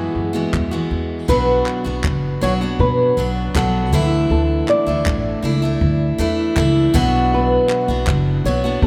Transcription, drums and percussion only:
0, 0, Header, 1, 2, 480
1, 0, Start_track
1, 0, Tempo, 753769
1, 820, Time_signature, 4, 2, 24, 8
1, 5647, End_track
2, 0, Start_track
2, 0, Title_t, "Drums"
2, 339, Note_on_c, 9, 36, 98
2, 344, Note_on_c, 9, 39, 83
2, 403, Note_off_c, 9, 36, 0
2, 407, Note_off_c, 9, 39, 0
2, 818, Note_on_c, 9, 36, 84
2, 819, Note_on_c, 9, 49, 74
2, 882, Note_off_c, 9, 36, 0
2, 882, Note_off_c, 9, 49, 0
2, 1058, Note_on_c, 9, 39, 77
2, 1122, Note_off_c, 9, 39, 0
2, 1298, Note_on_c, 9, 39, 93
2, 1300, Note_on_c, 9, 36, 103
2, 1362, Note_off_c, 9, 39, 0
2, 1364, Note_off_c, 9, 36, 0
2, 1779, Note_on_c, 9, 36, 98
2, 1843, Note_off_c, 9, 36, 0
2, 2260, Note_on_c, 9, 36, 91
2, 2264, Note_on_c, 9, 39, 93
2, 2324, Note_off_c, 9, 36, 0
2, 2328, Note_off_c, 9, 39, 0
2, 2500, Note_on_c, 9, 36, 101
2, 2564, Note_off_c, 9, 36, 0
2, 2981, Note_on_c, 9, 39, 76
2, 3045, Note_off_c, 9, 39, 0
2, 3222, Note_on_c, 9, 36, 107
2, 3222, Note_on_c, 9, 39, 100
2, 3286, Note_off_c, 9, 36, 0
2, 3286, Note_off_c, 9, 39, 0
2, 3701, Note_on_c, 9, 36, 105
2, 3765, Note_off_c, 9, 36, 0
2, 4180, Note_on_c, 9, 36, 100
2, 4182, Note_on_c, 9, 39, 89
2, 4244, Note_off_c, 9, 36, 0
2, 4246, Note_off_c, 9, 39, 0
2, 4421, Note_on_c, 9, 36, 104
2, 4485, Note_off_c, 9, 36, 0
2, 4899, Note_on_c, 9, 39, 84
2, 4963, Note_off_c, 9, 39, 0
2, 5138, Note_on_c, 9, 39, 95
2, 5140, Note_on_c, 9, 36, 98
2, 5202, Note_off_c, 9, 39, 0
2, 5204, Note_off_c, 9, 36, 0
2, 5618, Note_on_c, 9, 36, 99
2, 5647, Note_off_c, 9, 36, 0
2, 5647, End_track
0, 0, End_of_file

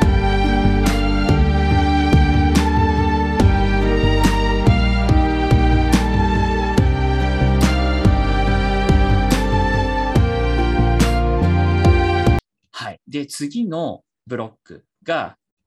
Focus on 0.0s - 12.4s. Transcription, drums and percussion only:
0, 0, Header, 1, 2, 480
1, 0, Start_track
1, 0, Tempo, 845070
1, 10, Time_signature, 4, 2, 24, 8
1, 7036, End_track
2, 0, Start_track
2, 0, Title_t, "Drums"
2, 8, Note_on_c, 9, 43, 119
2, 10, Note_on_c, 9, 36, 124
2, 65, Note_off_c, 9, 43, 0
2, 67, Note_off_c, 9, 36, 0
2, 489, Note_on_c, 9, 54, 78
2, 492, Note_on_c, 9, 38, 100
2, 546, Note_off_c, 9, 54, 0
2, 548, Note_off_c, 9, 38, 0
2, 732, Note_on_c, 9, 36, 82
2, 788, Note_off_c, 9, 36, 0
2, 971, Note_on_c, 9, 43, 66
2, 1028, Note_off_c, 9, 43, 0
2, 1209, Note_on_c, 9, 36, 95
2, 1266, Note_off_c, 9, 36, 0
2, 1329, Note_on_c, 9, 43, 68
2, 1386, Note_off_c, 9, 43, 0
2, 1448, Note_on_c, 9, 54, 72
2, 1452, Note_on_c, 9, 38, 111
2, 1505, Note_off_c, 9, 54, 0
2, 1509, Note_off_c, 9, 38, 0
2, 1571, Note_on_c, 9, 43, 72
2, 1628, Note_off_c, 9, 43, 0
2, 1690, Note_on_c, 9, 43, 56
2, 1747, Note_off_c, 9, 43, 0
2, 1930, Note_on_c, 9, 36, 127
2, 1933, Note_on_c, 9, 43, 113
2, 1986, Note_off_c, 9, 36, 0
2, 1989, Note_off_c, 9, 43, 0
2, 2406, Note_on_c, 9, 54, 86
2, 2412, Note_on_c, 9, 38, 105
2, 2463, Note_off_c, 9, 54, 0
2, 2469, Note_off_c, 9, 38, 0
2, 2651, Note_on_c, 9, 36, 90
2, 2651, Note_on_c, 9, 43, 61
2, 2708, Note_off_c, 9, 36, 0
2, 2708, Note_off_c, 9, 43, 0
2, 2890, Note_on_c, 9, 36, 82
2, 2894, Note_on_c, 9, 43, 59
2, 2947, Note_off_c, 9, 36, 0
2, 2951, Note_off_c, 9, 43, 0
2, 3129, Note_on_c, 9, 36, 97
2, 3186, Note_off_c, 9, 36, 0
2, 3251, Note_on_c, 9, 43, 59
2, 3308, Note_off_c, 9, 43, 0
2, 3365, Note_on_c, 9, 54, 80
2, 3371, Note_on_c, 9, 38, 108
2, 3422, Note_off_c, 9, 54, 0
2, 3427, Note_off_c, 9, 38, 0
2, 3487, Note_on_c, 9, 43, 69
2, 3544, Note_off_c, 9, 43, 0
2, 3609, Note_on_c, 9, 43, 63
2, 3665, Note_off_c, 9, 43, 0
2, 3850, Note_on_c, 9, 36, 127
2, 3850, Note_on_c, 9, 43, 115
2, 3906, Note_off_c, 9, 36, 0
2, 3907, Note_off_c, 9, 43, 0
2, 4322, Note_on_c, 9, 54, 88
2, 4333, Note_on_c, 9, 38, 109
2, 4379, Note_off_c, 9, 54, 0
2, 4390, Note_off_c, 9, 38, 0
2, 4571, Note_on_c, 9, 36, 90
2, 4628, Note_off_c, 9, 36, 0
2, 4813, Note_on_c, 9, 43, 68
2, 4869, Note_off_c, 9, 43, 0
2, 5049, Note_on_c, 9, 36, 89
2, 5106, Note_off_c, 9, 36, 0
2, 5167, Note_on_c, 9, 43, 66
2, 5224, Note_off_c, 9, 43, 0
2, 5285, Note_on_c, 9, 54, 79
2, 5292, Note_on_c, 9, 38, 103
2, 5342, Note_off_c, 9, 54, 0
2, 5349, Note_off_c, 9, 38, 0
2, 5409, Note_on_c, 9, 43, 73
2, 5465, Note_off_c, 9, 43, 0
2, 5531, Note_on_c, 9, 43, 55
2, 5588, Note_off_c, 9, 43, 0
2, 5769, Note_on_c, 9, 36, 126
2, 5770, Note_on_c, 9, 43, 116
2, 5826, Note_off_c, 9, 36, 0
2, 5827, Note_off_c, 9, 43, 0
2, 6250, Note_on_c, 9, 38, 99
2, 6251, Note_on_c, 9, 54, 86
2, 6306, Note_off_c, 9, 38, 0
2, 6308, Note_off_c, 9, 54, 0
2, 6729, Note_on_c, 9, 36, 88
2, 6730, Note_on_c, 9, 43, 57
2, 6786, Note_off_c, 9, 36, 0
2, 6787, Note_off_c, 9, 43, 0
2, 6967, Note_on_c, 9, 36, 98
2, 7024, Note_off_c, 9, 36, 0
2, 7036, End_track
0, 0, End_of_file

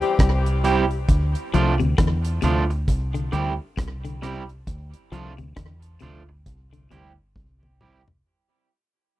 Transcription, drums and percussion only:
0, 0, Header, 1, 2, 480
1, 0, Start_track
1, 0, Tempo, 895924
1, 583, Time_signature, 4, 2, 24, 8
1, 4927, End_track
2, 0, Start_track
2, 0, Title_t, "Drums"
2, 9, Note_on_c, 9, 42, 35
2, 63, Note_off_c, 9, 42, 0
2, 102, Note_on_c, 9, 36, 112
2, 105, Note_on_c, 9, 42, 86
2, 107, Note_on_c, 9, 37, 127
2, 155, Note_off_c, 9, 36, 0
2, 158, Note_off_c, 9, 42, 0
2, 161, Note_off_c, 9, 37, 0
2, 248, Note_on_c, 9, 42, 56
2, 302, Note_off_c, 9, 42, 0
2, 345, Note_on_c, 9, 42, 79
2, 399, Note_off_c, 9, 42, 0
2, 485, Note_on_c, 9, 42, 34
2, 539, Note_off_c, 9, 42, 0
2, 582, Note_on_c, 9, 36, 98
2, 582, Note_on_c, 9, 42, 88
2, 635, Note_off_c, 9, 36, 0
2, 635, Note_off_c, 9, 42, 0
2, 724, Note_on_c, 9, 42, 53
2, 777, Note_off_c, 9, 42, 0
2, 825, Note_on_c, 9, 42, 72
2, 878, Note_off_c, 9, 42, 0
2, 965, Note_on_c, 9, 42, 36
2, 1019, Note_off_c, 9, 42, 0
2, 1063, Note_on_c, 9, 36, 101
2, 1063, Note_on_c, 9, 37, 108
2, 1063, Note_on_c, 9, 42, 77
2, 1116, Note_off_c, 9, 36, 0
2, 1116, Note_off_c, 9, 37, 0
2, 1116, Note_off_c, 9, 42, 0
2, 1203, Note_on_c, 9, 42, 63
2, 1257, Note_off_c, 9, 42, 0
2, 1297, Note_on_c, 9, 42, 75
2, 1350, Note_off_c, 9, 42, 0
2, 1450, Note_on_c, 9, 42, 36
2, 1503, Note_off_c, 9, 42, 0
2, 1542, Note_on_c, 9, 36, 111
2, 1543, Note_on_c, 9, 42, 90
2, 1596, Note_off_c, 9, 36, 0
2, 1597, Note_off_c, 9, 42, 0
2, 1687, Note_on_c, 9, 42, 57
2, 1741, Note_off_c, 9, 42, 0
2, 1784, Note_on_c, 9, 42, 70
2, 1837, Note_off_c, 9, 42, 0
2, 2023, Note_on_c, 9, 36, 115
2, 2025, Note_on_c, 9, 42, 88
2, 2028, Note_on_c, 9, 37, 122
2, 2076, Note_off_c, 9, 36, 0
2, 2079, Note_off_c, 9, 42, 0
2, 2082, Note_off_c, 9, 37, 0
2, 2169, Note_on_c, 9, 42, 62
2, 2223, Note_off_c, 9, 42, 0
2, 2267, Note_on_c, 9, 42, 82
2, 2268, Note_on_c, 9, 37, 62
2, 2321, Note_off_c, 9, 37, 0
2, 2321, Note_off_c, 9, 42, 0
2, 2407, Note_on_c, 9, 42, 34
2, 2460, Note_off_c, 9, 42, 0
2, 2503, Note_on_c, 9, 36, 100
2, 2504, Note_on_c, 9, 42, 87
2, 2556, Note_off_c, 9, 36, 0
2, 2557, Note_off_c, 9, 42, 0
2, 2644, Note_on_c, 9, 42, 57
2, 2698, Note_off_c, 9, 42, 0
2, 2746, Note_on_c, 9, 42, 69
2, 2800, Note_off_c, 9, 42, 0
2, 2885, Note_on_c, 9, 42, 34
2, 2939, Note_off_c, 9, 42, 0
2, 2982, Note_on_c, 9, 37, 106
2, 2983, Note_on_c, 9, 36, 105
2, 2983, Note_on_c, 9, 42, 78
2, 3036, Note_off_c, 9, 36, 0
2, 3036, Note_off_c, 9, 37, 0
2, 3036, Note_off_c, 9, 42, 0
2, 3120, Note_on_c, 9, 42, 58
2, 3174, Note_off_c, 9, 42, 0
2, 3214, Note_on_c, 9, 42, 73
2, 3267, Note_off_c, 9, 42, 0
2, 3462, Note_on_c, 9, 36, 114
2, 3462, Note_on_c, 9, 42, 92
2, 3515, Note_off_c, 9, 36, 0
2, 3516, Note_off_c, 9, 42, 0
2, 3608, Note_on_c, 9, 42, 57
2, 3661, Note_off_c, 9, 42, 0
2, 3704, Note_on_c, 9, 42, 71
2, 3758, Note_off_c, 9, 42, 0
2, 3942, Note_on_c, 9, 36, 114
2, 3943, Note_on_c, 9, 48, 61
2, 3995, Note_off_c, 9, 36, 0
2, 3997, Note_off_c, 9, 48, 0
2, 4087, Note_on_c, 9, 47, 61
2, 4141, Note_off_c, 9, 47, 0
2, 4183, Note_on_c, 9, 45, 88
2, 4236, Note_off_c, 9, 45, 0
2, 4327, Note_on_c, 9, 43, 88
2, 4380, Note_off_c, 9, 43, 0
2, 4927, End_track
0, 0, End_of_file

